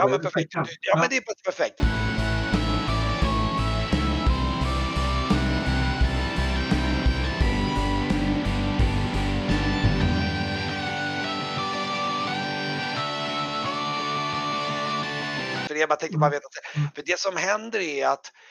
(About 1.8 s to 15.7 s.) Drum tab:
HH |o-o-o-o-o-o-o-o-|o-o-o-o-o-o-o-o-|o-o-o-o-o-o-----|----------------|
SD |----o-------o---|----o-------o---|----o-------o---|----------------|
T2 |----------------|----------------|--------------o-|----------------|
FT |----------------|----------------|---------------o|----------------|
BD |o-------o-----o-|--------o-----o-|o-------o-------|----------------|

HH |----------------|
SD |----------------|
T2 |----------------|
FT |----------------|
BD |----------------|